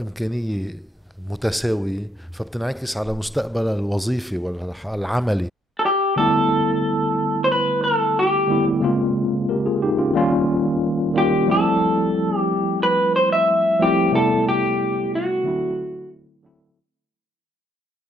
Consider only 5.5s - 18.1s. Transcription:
5.79 5.85 A4 soft
5.86 6.17 G4 medium
6.16 7.31 D3 medium
6.16 7.31 G3 medium
6.16 7.31 A3 medium
6.16 7.32 B3 medium
6.16 7.32 E4 medium
6.16 7.39 A4 medium
7.44 7.51 C5 medium
7.52 7.82 B4 medium
7.84 8.18 A4 medium
8.19 8.64 G4 medium
8.48 8.77 D3 medium
8.48 8.78 G3 medium
8.48 8.78 A3 soft
8.48 8.79 B3 medium
8.48 8.79 E4 medium
8.81 9.96 C#3 medium
8.81 9.96 G#3 medium
8.81 9.97 A#3 medium
8.81 9.50 C4 medium
8.81 9.50 F4 medium
9.49 9.66 G4 soft
9.49 9.65 A#4 medium
9.66 9.82 F4 soft
9.66 9.82 G#4 medium
9.82 9.99 D#4 medium
9.82 9.98 G4 medium
9.98 10.15 C#4 medium
9.98 10.16 F4 medium
10.14 11.00 D#3 medium
10.14 11.01 G3 medium
10.14 11.01 A#3 medium
10.14 11.01 C#4 medium
10.14 11.02 F4 medium
11.14 11.43 D#3 medium
11.14 11.43 G3 medium
11.14 11.44 A#3 medium
11.14 11.44 C#4 medium
11.14 11.45 F4 medium
11.18 11.48 G4 medium
11.46 12.61 F3 medium
11.46 12.61 G3 medium
11.46 12.62 A3 medium
11.46 12.62 C4 medium
11.46 12.63 E4 medium
11.51 12.37 A4 medium
12.37 12.78 G4 medium
12.83 13.16 B4 medium
13.16 13.32 C5 medium
13.32 13.83 E5 loud
13.79 14.08 F3 medium
13.79 14.08 G3 medium
13.79 14.09 A3 medium
13.79 14.09 C4 medium
13.79 14.10 E4 medium
13.79 14.15 G4 medium
14.12 15.26 C3 medium
14.12 15.26 G3 medium
14.12 15.27 A3 medium
14.12 15.27 B3 medium
14.12 15.27 E4 medium
14.12 14.45 A4 medium
14.49 15.15 G4 medium
15.15 16.09 F#4 medium
15.43 16.29 D3 medium
15.43 16.30 F#3 medium
15.43 16.30 A3 medium
15.43 16.31 C4 medium
15.43 16.31 E4 medium
16.43 16.72 D3 medium
16.43 16.72 F#3 medium
16.43 16.72 A3 medium
16.43 16.73 C4 medium
16.43 16.73 E4 medium

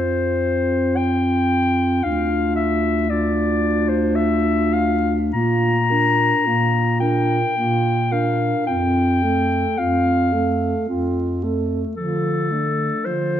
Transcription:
0.00 2.00 F2 soft
0.00 2.00 C4 soft
0.00 2.00 F4 soft
0.00 0.98 C5 medium
0.97 2.05 G5 medium
2.04 5.30 D2 soft
2.04 3.08 D4 soft
2.04 3.08 F4 soft
2.04 2.55 F5 soft
2.56 3.11 E5 medium
3.10 5.30 D4 soft
3.10 5.17 F4 soft
3.10 3.90 D5 medium
3.89 4.17 C5 medium
4.16 4.75 E5 medium
4.74 5.13 F5 medium
5.33 6.33 A#2 soft
5.33 5.93 A#3 soft
5.33 5.92 F4 soft
5.33 6.97 A#5 medium
5.91 6.49 D4 soft
5.91 6.47 A#4 soft
6.45 7.44 A#2 soft
6.45 7.04 A#3 soft
6.45 7.02 F4 soft
7.00 7.40 D4 soft
7.00 7.56 A#4 soft
7.00 8.14 G5 medium
7.56 8.54 A#2 soft
7.56 8.15 A#3 soft
7.56 8.13 F4 soft
8.12 8.68 D4 soft
8.12 8.66 A#4 soft
8.12 8.67 F5 medium
8.66 9.65 F2 medium
8.66 9.25 C4 soft
8.66 9.24 F4 soft
8.66 9.80 G5 medium
9.22 9.80 A3 soft
9.22 9.80 A4 soft
9.78 10.75 F2 soft
9.78 10.35 C4 soft
9.78 10.34 F4 soft
9.78 10.88 F5 medium
10.32 10.88 A3 soft
10.32 10.88 A4 soft
10.88 11.85 F2 soft
10.88 11.45 C4 soft
10.88 11.45 F4 soft
11.43 11.96 A3 soft
11.43 11.83 A4 soft
11.97 12.92 D3 soft
11.97 12.52 F3 soft
11.97 12.54 F4 soft
11.97 13.06 A4 medium
12.51 13.08 A3 soft
12.51 13.08 D4 soft
13.05 13.39 D3 soft
13.05 13.39 F3 soft
13.05 13.39 F4 soft
13.05 13.39 C5 medium

